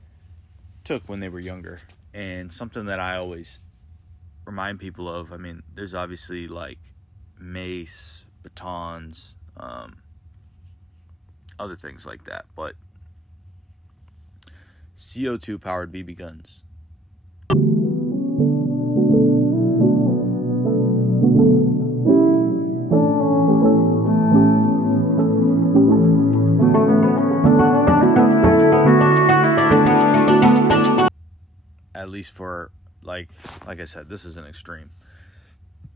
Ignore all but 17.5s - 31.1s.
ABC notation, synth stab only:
X:1
M:4/4
L:1/16
Q:1/4=106
K:Bm
V:1 name="Synth stab"
[D,A,B,F]6 [D,A,B,A]4 [D,A,B,F] [D,A,B,A]4- [D,A,B,A] | [D,A,B,F]6 [D,A,B,A]4 [D,A,B,F] [D,A,B,A]4- [D,A,B,A] | [E,A,CG]6 [E,A,CA]4 [E,A,CG] [E,A,CA]4- [E,A,CA] | [E,A,CG]6 [E,A,CA]4 [E,A,CG] [E,A,CA]4- [E,A,CA] |
[D,A,B,F]6 [D,A,B,A]4 [D,A,B,F] [D,A,B,A]4- [D,A,B,A] | [D,A,B,F]6 [D,A,B,A]4 [D,A,B,F] [D,A,B,A]4- [D,A,B,A] |]